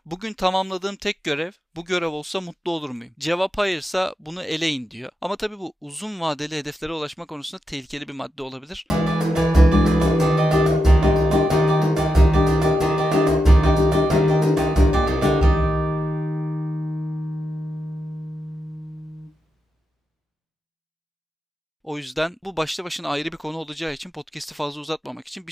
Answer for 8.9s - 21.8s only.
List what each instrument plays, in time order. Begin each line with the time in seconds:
Already playing: nylon-string guitar G#3 D4 F#4
8.90 nylon-string guitar E3, cavaquinho E4 G#4 B4 D5, pandeiro, tamborim, shaker, surdo
9.06 cavaquinho G#4 B4 D5, pandeiro, shaker
9.20 muted cavaquinho stroke, pandeiro, shaker
9.35 nylon-string guitar E3, cavaquinho G#4 B4 D5, pandeiro, tamborim, shaker, surdo
9.55 nylon-string guitar B2 E3 G#3 D4 F#4, pandeiro, tamborim, shaker, surdo
9.71 nylon-string guitar G#3 D4 F#4, cavaquinho G#4 B4 D5, pandeiro, shaker
9.85 cavaquinho E4 G#4 B4 D5, pandeiro, shaker
10.00 nylon-string guitar A#3 D4 G4, cavaquinho G#4 B4 D5, pandeiro, tamborim, shaker, surdo
10.19 nylon-string guitar D#3, cavaquinho D4 G4 D5 D#5, pandeiro, shaker, surdo
10.37 cavaquinho G4 D5 D#5, pandeiro, shaker
10.51 nylon-string guitar A#3 D4 G4, cavaquinho D4 G4 D5 D#5, pandeiro, tamborim, shaker, surdo
10.66 muted cavaquinho stroke, pandeiro, tamborim, shaker, surdo
10.85 nylon-string guitar A#2 D#3, cavaquinho D4 G4 D5 D#5, pandeiro, shaker, surdo
11.02 nylon-string guitar A#3 D4 G4, cavaquinho G4 D5 D#5, pandeiro, tamborim, shaker
11.16 pandeiro
11.31 nylon-string guitar A#3 D4 G4, cavaquinho G4 D5 D#5, pandeiro, tamborim, shaker, surdo
11.50 nylon-string guitar D#3 A#3 D4 G4, cavaquinho D4 G4 D5 D#5, pandeiro, tamborim, shaker, surdo
11.67 cavaquinho G4 D5 D#5, pandeiro, shaker
11.82 nylon-string guitar A#3 D4 G4, muted cavaquinho stroke, pandeiro
11.97 nylon-string guitar D#3, cavaquinho G4 D5 D#5, pandeiro, tamborim, shaker, surdo
12.15 nylon-string guitar A#2 D#3 A#3 D4 G4, pandeiro, tamborim, shaker, surdo
12.33 nylon-string guitar A#3 D4 G4, cavaquinho G4 D5 D#5, pandeiro, shaker
12.47 cavaquinho D4 G4 D5 D#5, pandeiro, shaker
12.62 nylon-string guitar A#3 D4 G4, cavaquinho G4 D5 D#5, pandeiro, tamborim, shaker, surdo
12.80 nylon-string guitar D#3, cavaquinho D4 G4 D5 D#5, pandeiro, shaker, surdo
12.98 cavaquinho G4 D5 D#5, pandeiro, shaker
13.12 nylon-string guitar A#3 D4 G4, cavaquinho D4 G4 D5 D#5, pandeiro, tamborim, shaker
13.27 muted cavaquinho stroke, pandeiro, tamborim, shaker, surdo
13.45 nylon-string guitar A#2 D#3, cavaquinho D4 G4 D5 D#5, pandeiro, shaker, surdo
13.63 nylon-string guitar A#3 D4 G4, cavaquinho G4 D5 D#5, pandeiro, tamborim, shaker
13.76 nylon-string guitar A#3 D4 G4, pandeiro, shaker
13.92 nylon-string guitar A#3 D4 G4, cavaquinho G4 D5 D#5, pandeiro, tamborim, shaker, surdo
14.10 nylon-string guitar D#3 A#3 D4 G4, cavaquinho D4 G4 D5 D#5, pandeiro, tamborim, shaker, surdo
14.28 cavaquinho G4 D5 D#5, pandeiro, shaker
14.42 nylon-string guitar A#3 D4 G4, muted cavaquinho stroke, pandeiro, shaker
14.56 nylon-string guitar D#3, cavaquinho G4 D5 D#5, pandeiro, tamborim, shaker, surdo
14.76 nylon-string guitar A#2 D#3 A#3 D4 G4, pandeiro, tamborim, shaker, surdo
14.93 nylon-string guitar A#2, cavaquinho G4 D5 D#5, pandeiro, shaker
15.06 nylon-string guitar C3, cavaquinho D4 G4 D5 D#5, pandeiro
15.21 nylon-string guitar D3 A#3 D4 G4, cavaquinho G4 D5 D#5, pandeiro, tamborim, shaker, surdo
15.37 nylon-string guitar D#3, cavaquinho G4, surdo
15.42 nylon-string guitar D#3 A#3, cavaquinho D5 D#5
15.52 nylon-string guitar G4